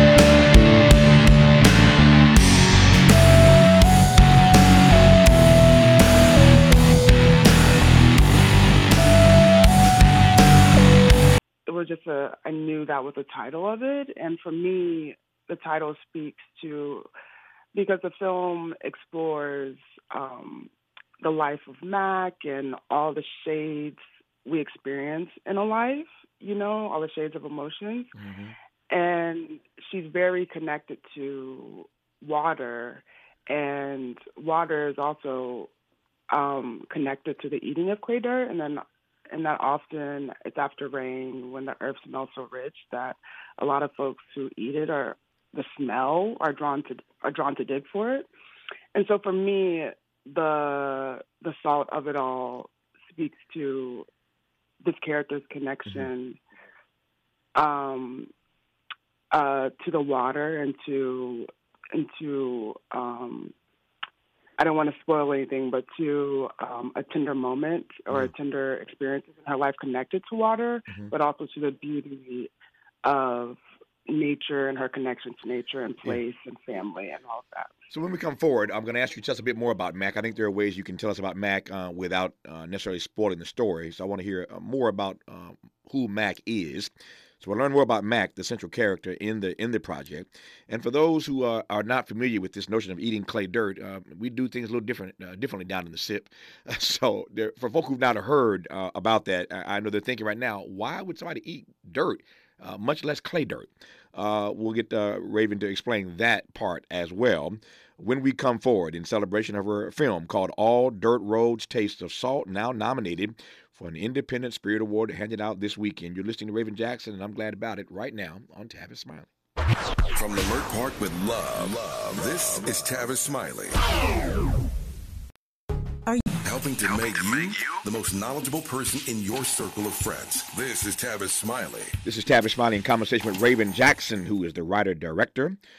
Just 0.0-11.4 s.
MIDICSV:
0, 0, Header, 1, 6, 480
1, 0, Start_track
1, 0, Tempo, 729040
1, 1554, Time_signature, 4, 2, 24, 8
1, 7494, End_track
2, 0, Start_track
2, 0, Title_t, "Soft synth lead"
2, 0, Program_c, 0, 80
2, 0, Note_on_c, 0, 74, 127
2, 1048, Note_off_c, 0, 74, 0
2, 2051, Note_on_c, 0, 76, 107
2, 2526, Note_on_c, 0, 78, 109
2, 2536, Note_off_c, 0, 76, 0
2, 3238, Note_on_c, 0, 76, 109
2, 3247, Note_off_c, 0, 78, 0
2, 4187, Note_on_c, 0, 73, 89
2, 4197, Note_off_c, 0, 76, 0
2, 4411, Note_off_c, 0, 73, 0
2, 4415, Note_on_c, 0, 71, 83
2, 5117, Note_off_c, 0, 71, 0
2, 5904, Note_on_c, 0, 76, 109
2, 6368, Note_on_c, 0, 78, 112
2, 6378, Note_off_c, 0, 76, 0
2, 7088, Note_on_c, 0, 71, 98
2, 7098, Note_off_c, 0, 78, 0
2, 7494, Note_off_c, 0, 71, 0
2, 7494, End_track
3, 0, Start_track
3, 0, Title_t, "Distorted electric guitar"
3, 0, Program_c, 1, 30
3, 0, Note_on_c, 1, 50, 100
3, 0, Note_on_c, 1, 57, 60
3, 0, Note_on_c, 1, 62, 74
3, 100, Note_off_c, 1, 50, 0
3, 108, Note_on_c, 1, 50, 84
3, 113, Note_off_c, 1, 57, 0
3, 120, Note_on_c, 1, 57, 80
3, 123, Note_off_c, 1, 62, 0
3, 131, Note_on_c, 1, 62, 81
3, 336, Note_off_c, 1, 62, 0
3, 344, Note_on_c, 1, 62, 83
3, 358, Note_off_c, 1, 57, 0
3, 366, Note_on_c, 1, 57, 72
3, 576, Note_off_c, 1, 50, 0
3, 584, Note_on_c, 1, 50, 94
3, 587, Note_off_c, 1, 57, 0
3, 595, Note_on_c, 1, 57, 99
3, 597, Note_off_c, 1, 62, 0
3, 605, Note_on_c, 1, 62, 115
3, 822, Note_off_c, 1, 62, 0
3, 830, Note_on_c, 1, 62, 75
3, 844, Note_off_c, 1, 57, 0
3, 852, Note_on_c, 1, 57, 63
3, 1060, Note_off_c, 1, 50, 0
3, 1068, Note_on_c, 1, 50, 63
3, 1070, Note_off_c, 1, 57, 0
3, 1078, Note_on_c, 1, 57, 72
3, 1084, Note_off_c, 1, 62, 0
3, 1092, Note_on_c, 1, 62, 78
3, 1300, Note_off_c, 1, 62, 0
3, 1308, Note_on_c, 1, 62, 64
3, 1320, Note_off_c, 1, 57, 0
3, 1328, Note_on_c, 1, 57, 62
3, 1537, Note_off_c, 1, 50, 0
3, 1537, Note_off_c, 1, 62, 0
3, 1545, Note_on_c, 1, 42, 90
3, 1547, Note_off_c, 1, 57, 0
3, 1562, Note_on_c, 1, 49, 96
3, 1571, Note_on_c, 1, 54, 108
3, 1670, Note_off_c, 1, 54, 0
3, 1673, Note_on_c, 1, 54, 66
3, 1689, Note_off_c, 1, 49, 0
3, 1697, Note_on_c, 1, 49, 57
3, 1910, Note_off_c, 1, 42, 0
3, 1913, Note_off_c, 1, 54, 0
3, 1916, Note_on_c, 1, 54, 67
3, 1933, Note_off_c, 1, 49, 0
3, 1941, Note_on_c, 1, 49, 52
3, 2035, Note_on_c, 1, 42, 86
3, 2041, Note_off_c, 1, 49, 0
3, 2049, Note_on_c, 1, 49, 84
3, 2052, Note_off_c, 1, 54, 0
3, 2054, Note_on_c, 1, 54, 100
3, 2258, Note_off_c, 1, 42, 0
3, 2266, Note_on_c, 1, 42, 76
3, 2272, Note_off_c, 1, 49, 0
3, 2280, Note_on_c, 1, 49, 80
3, 2290, Note_off_c, 1, 54, 0
3, 2293, Note_on_c, 1, 54, 86
3, 2397, Note_off_c, 1, 49, 0
3, 2397, Note_off_c, 1, 54, 0
3, 2630, Note_off_c, 1, 42, 0
3, 2751, Note_on_c, 1, 42, 78
3, 2765, Note_on_c, 1, 49, 81
3, 2772, Note_on_c, 1, 54, 92
3, 2871, Note_off_c, 1, 54, 0
3, 2873, Note_off_c, 1, 49, 0
3, 2975, Note_off_c, 1, 42, 0
3, 2983, Note_on_c, 1, 42, 80
3, 2997, Note_on_c, 1, 49, 81
3, 3004, Note_on_c, 1, 54, 90
3, 3211, Note_off_c, 1, 42, 0
3, 3219, Note_on_c, 1, 42, 71
3, 3224, Note_off_c, 1, 49, 0
3, 3231, Note_on_c, 1, 49, 74
3, 3238, Note_off_c, 1, 54, 0
3, 3241, Note_on_c, 1, 54, 90
3, 3341, Note_off_c, 1, 54, 0
3, 3344, Note_on_c, 1, 54, 74
3, 3359, Note_off_c, 1, 49, 0
3, 3367, Note_on_c, 1, 49, 63
3, 3452, Note_off_c, 1, 42, 0
3, 3455, Note_on_c, 1, 40, 94
3, 3466, Note_off_c, 1, 49, 0
3, 3469, Note_on_c, 1, 47, 111
3, 3474, Note_off_c, 1, 54, 0
3, 3477, Note_on_c, 1, 52, 106
3, 3575, Note_off_c, 1, 52, 0
3, 3583, Note_on_c, 1, 52, 69
3, 3596, Note_off_c, 1, 47, 0
3, 3604, Note_on_c, 1, 47, 56
3, 3816, Note_off_c, 1, 52, 0
3, 3824, Note_off_c, 1, 40, 0
3, 3824, Note_on_c, 1, 52, 66
3, 3836, Note_off_c, 1, 47, 0
3, 3844, Note_on_c, 1, 47, 54
3, 3935, Note_on_c, 1, 40, 85
3, 3940, Note_off_c, 1, 47, 0
3, 3948, Note_on_c, 1, 47, 106
3, 3949, Note_off_c, 1, 52, 0
3, 3957, Note_on_c, 1, 52, 103
3, 4178, Note_off_c, 1, 40, 0
3, 4186, Note_on_c, 1, 40, 78
3, 4193, Note_off_c, 1, 47, 0
3, 4200, Note_off_c, 1, 52, 0
3, 4201, Note_on_c, 1, 47, 79
3, 4208, Note_on_c, 1, 52, 90
3, 4301, Note_off_c, 1, 52, 0
3, 4306, Note_off_c, 1, 47, 0
3, 4549, Note_off_c, 1, 40, 0
3, 4657, Note_on_c, 1, 40, 86
3, 4668, Note_on_c, 1, 47, 79
3, 4679, Note_on_c, 1, 52, 89
3, 4778, Note_off_c, 1, 52, 0
3, 4783, Note_off_c, 1, 47, 0
3, 4887, Note_off_c, 1, 40, 0
3, 4895, Note_on_c, 1, 40, 84
3, 4906, Note_on_c, 1, 47, 88
3, 4919, Note_on_c, 1, 52, 82
3, 5123, Note_off_c, 1, 40, 0
3, 5130, Note_on_c, 1, 40, 81
3, 5136, Note_off_c, 1, 47, 0
3, 5143, Note_off_c, 1, 52, 0
3, 5143, Note_on_c, 1, 47, 78
3, 5151, Note_on_c, 1, 52, 89
3, 5238, Note_off_c, 1, 52, 0
3, 5246, Note_on_c, 1, 52, 74
3, 5259, Note_off_c, 1, 47, 0
3, 5267, Note_on_c, 1, 47, 66
3, 5365, Note_off_c, 1, 52, 0
3, 5367, Note_off_c, 1, 40, 0
3, 5371, Note_on_c, 1, 43, 82
3, 5375, Note_off_c, 1, 47, 0
3, 5387, Note_on_c, 1, 50, 108
3, 5395, Note_on_c, 1, 55, 102
3, 5492, Note_off_c, 1, 55, 0
3, 5495, Note_on_c, 1, 55, 72
3, 5508, Note_off_c, 1, 50, 0
3, 5516, Note_on_c, 1, 50, 59
3, 5729, Note_off_c, 1, 55, 0
3, 5732, Note_on_c, 1, 55, 69
3, 5747, Note_off_c, 1, 50, 0
3, 5754, Note_on_c, 1, 50, 58
3, 5844, Note_off_c, 1, 43, 0
3, 5847, Note_on_c, 1, 43, 81
3, 5852, Note_off_c, 1, 50, 0
3, 5860, Note_on_c, 1, 50, 99
3, 5870, Note_off_c, 1, 55, 0
3, 5873, Note_on_c, 1, 55, 105
3, 6087, Note_off_c, 1, 43, 0
3, 6090, Note_on_c, 1, 43, 80
3, 6096, Note_off_c, 1, 50, 0
3, 6104, Note_on_c, 1, 50, 85
3, 6108, Note_off_c, 1, 55, 0
3, 6111, Note_on_c, 1, 55, 88
3, 6219, Note_off_c, 1, 55, 0
3, 6224, Note_off_c, 1, 50, 0
3, 6460, Note_off_c, 1, 43, 0
3, 6582, Note_on_c, 1, 43, 70
3, 6594, Note_on_c, 1, 50, 87
3, 6603, Note_on_c, 1, 55, 99
3, 6707, Note_off_c, 1, 50, 0
3, 6709, Note_off_c, 1, 55, 0
3, 6814, Note_off_c, 1, 43, 0
3, 6821, Note_on_c, 1, 43, 83
3, 6835, Note_on_c, 1, 50, 82
3, 6843, Note_on_c, 1, 55, 85
3, 7057, Note_off_c, 1, 43, 0
3, 7065, Note_on_c, 1, 43, 77
3, 7070, Note_off_c, 1, 50, 0
3, 7078, Note_on_c, 1, 50, 82
3, 7083, Note_off_c, 1, 55, 0
3, 7086, Note_on_c, 1, 55, 82
3, 7171, Note_off_c, 1, 55, 0
3, 7179, Note_on_c, 1, 55, 73
3, 7193, Note_off_c, 1, 50, 0
3, 7201, Note_on_c, 1, 50, 56
3, 7289, Note_off_c, 1, 43, 0
3, 7297, Note_on_c, 1, 43, 107
3, 7300, Note_off_c, 1, 50, 0
3, 7308, Note_on_c, 1, 50, 99
3, 7311, Note_off_c, 1, 55, 0
3, 7319, Note_on_c, 1, 55, 110
3, 7406, Note_off_c, 1, 55, 0
3, 7414, Note_on_c, 1, 55, 76
3, 7428, Note_off_c, 1, 50, 0
3, 7436, Note_on_c, 1, 50, 54
3, 7494, Note_off_c, 1, 43, 0
3, 7494, Note_off_c, 1, 50, 0
3, 7494, Note_off_c, 1, 55, 0
3, 7494, End_track
4, 0, Start_track
4, 0, Title_t, "Fingered electric bass"
4, 0, Program_c, 2, 33
4, 106, Note_on_c, 2, 38, 88
4, 269, Note_off_c, 2, 38, 0
4, 362, Note_on_c, 2, 45, 84
4, 519, Note_off_c, 2, 45, 0
4, 597, Note_on_c, 2, 38, 95
4, 756, Note_off_c, 2, 38, 0
4, 834, Note_on_c, 2, 38, 85
4, 994, Note_off_c, 2, 38, 0
4, 1067, Note_on_c, 2, 33, 86
4, 1230, Note_off_c, 2, 33, 0
4, 1305, Note_on_c, 2, 38, 88
4, 1468, Note_off_c, 2, 38, 0
4, 1560, Note_on_c, 2, 30, 84
4, 1708, Note_off_c, 2, 30, 0
4, 1795, Note_on_c, 2, 30, 95
4, 1945, Note_off_c, 2, 30, 0
4, 2025, Note_on_c, 2, 30, 75
4, 2328, Note_off_c, 2, 30, 0
4, 2514, Note_on_c, 2, 30, 98
4, 2664, Note_off_c, 2, 30, 0
4, 2750, Note_on_c, 2, 30, 90
4, 2902, Note_off_c, 2, 30, 0
4, 2977, Note_on_c, 2, 30, 87
4, 3132, Note_off_c, 2, 30, 0
4, 3233, Note_on_c, 2, 30, 90
4, 3384, Note_off_c, 2, 30, 0
4, 3470, Note_on_c, 2, 28, 96
4, 3771, Note_off_c, 2, 28, 0
4, 3952, Note_on_c, 2, 28, 85
4, 4103, Note_off_c, 2, 28, 0
4, 4190, Note_on_c, 2, 28, 84
4, 4341, Note_off_c, 2, 28, 0
4, 4424, Note_on_c, 2, 28, 89
4, 4577, Note_off_c, 2, 28, 0
4, 4666, Note_on_c, 2, 28, 93
4, 4818, Note_off_c, 2, 28, 0
4, 4915, Note_on_c, 2, 28, 85
4, 5065, Note_off_c, 2, 28, 0
4, 5145, Note_on_c, 2, 28, 88
4, 5297, Note_off_c, 2, 28, 0
4, 5392, Note_on_c, 2, 31, 99
4, 5542, Note_off_c, 2, 31, 0
4, 5618, Note_on_c, 2, 31, 91
4, 5773, Note_off_c, 2, 31, 0
4, 5869, Note_on_c, 2, 31, 88
4, 6170, Note_off_c, 2, 31, 0
4, 6349, Note_on_c, 2, 31, 104
4, 6500, Note_off_c, 2, 31, 0
4, 6590, Note_on_c, 2, 31, 101
4, 6740, Note_off_c, 2, 31, 0
4, 6836, Note_on_c, 2, 31, 78
4, 6985, Note_off_c, 2, 31, 0
4, 7066, Note_on_c, 2, 31, 84
4, 7218, Note_off_c, 2, 31, 0
4, 7311, Note_on_c, 2, 31, 95
4, 7494, Note_off_c, 2, 31, 0
4, 7494, End_track
5, 0, Start_track
5, 0, Title_t, "Muted distorted electric guitar strokes"
5, 2399, Note_on_c, 9, 29, 55
5, 2465, Note_off_c, 9, 29, 0
5, 2874, Note_on_c, 9, 29, 50
5, 2940, Note_off_c, 9, 29, 0
5, 4309, Note_on_c, 9, 29, 46
5, 4375, Note_off_c, 9, 29, 0
5, 4786, Note_on_c, 9, 29, 52
5, 4852, Note_off_c, 9, 29, 0
5, 6222, Note_on_c, 9, 29, 50
5, 6288, Note_off_c, 9, 29, 0
5, 6712, Note_on_c, 9, 29, 51
5, 6777, Note_off_c, 9, 29, 0
5, 7494, End_track
6, 0, Start_track
6, 0, Title_t, "Drums"
6, 119, Note_on_c, 9, 49, 59
6, 123, Note_on_c, 9, 38, 108
6, 185, Note_off_c, 9, 49, 0
6, 189, Note_off_c, 9, 38, 0
6, 358, Note_on_c, 9, 36, 84
6, 424, Note_off_c, 9, 36, 0
6, 599, Note_on_c, 9, 36, 99
6, 606, Note_on_c, 9, 49, 55
6, 665, Note_off_c, 9, 36, 0
6, 671, Note_off_c, 9, 49, 0
6, 838, Note_on_c, 9, 36, 89
6, 904, Note_off_c, 9, 36, 0
6, 1082, Note_on_c, 9, 49, 53
6, 1087, Note_on_c, 9, 38, 101
6, 1148, Note_off_c, 9, 49, 0
6, 1152, Note_off_c, 9, 38, 0
6, 1557, Note_on_c, 9, 36, 104
6, 1559, Note_on_c, 9, 57, 108
6, 1623, Note_off_c, 9, 36, 0
6, 1625, Note_off_c, 9, 57, 0
6, 1926, Note_on_c, 9, 38, 30
6, 1991, Note_off_c, 9, 38, 0
6, 2033, Note_on_c, 9, 46, 55
6, 2038, Note_on_c, 9, 38, 111
6, 2099, Note_off_c, 9, 46, 0
6, 2104, Note_off_c, 9, 38, 0
6, 2513, Note_on_c, 9, 36, 107
6, 2513, Note_on_c, 9, 46, 57
6, 2579, Note_off_c, 9, 36, 0
6, 2579, Note_off_c, 9, 46, 0
6, 2751, Note_on_c, 9, 36, 82
6, 2817, Note_off_c, 9, 36, 0
6, 2988, Note_on_c, 9, 46, 52
6, 2992, Note_on_c, 9, 38, 100
6, 3053, Note_off_c, 9, 46, 0
6, 3058, Note_off_c, 9, 38, 0
6, 3462, Note_on_c, 9, 46, 57
6, 3469, Note_on_c, 9, 36, 106
6, 3528, Note_off_c, 9, 46, 0
6, 3535, Note_off_c, 9, 36, 0
6, 3946, Note_on_c, 9, 46, 61
6, 3951, Note_on_c, 9, 38, 107
6, 4012, Note_off_c, 9, 46, 0
6, 4017, Note_off_c, 9, 38, 0
6, 4425, Note_on_c, 9, 46, 51
6, 4427, Note_on_c, 9, 36, 107
6, 4491, Note_off_c, 9, 46, 0
6, 4493, Note_off_c, 9, 36, 0
6, 4668, Note_on_c, 9, 36, 76
6, 4734, Note_off_c, 9, 36, 0
6, 4904, Note_on_c, 9, 46, 50
6, 4909, Note_on_c, 9, 38, 99
6, 4970, Note_off_c, 9, 46, 0
6, 4975, Note_off_c, 9, 38, 0
6, 5386, Note_on_c, 9, 46, 54
6, 5388, Note_on_c, 9, 36, 114
6, 5452, Note_off_c, 9, 46, 0
6, 5454, Note_off_c, 9, 36, 0
6, 5868, Note_on_c, 9, 46, 55
6, 5872, Note_on_c, 9, 38, 110
6, 5934, Note_off_c, 9, 46, 0
6, 5938, Note_off_c, 9, 38, 0
6, 6346, Note_on_c, 9, 46, 57
6, 6348, Note_on_c, 9, 36, 101
6, 6412, Note_off_c, 9, 46, 0
6, 6414, Note_off_c, 9, 36, 0
6, 6474, Note_on_c, 9, 38, 35
6, 6540, Note_off_c, 9, 38, 0
6, 6590, Note_on_c, 9, 36, 75
6, 6656, Note_off_c, 9, 36, 0
6, 6832, Note_on_c, 9, 46, 51
6, 6837, Note_on_c, 9, 38, 96
6, 6898, Note_off_c, 9, 46, 0
6, 6903, Note_off_c, 9, 38, 0
6, 7309, Note_on_c, 9, 36, 112
6, 7311, Note_on_c, 9, 46, 56
6, 7375, Note_off_c, 9, 36, 0
6, 7377, Note_off_c, 9, 46, 0
6, 7494, End_track
0, 0, End_of_file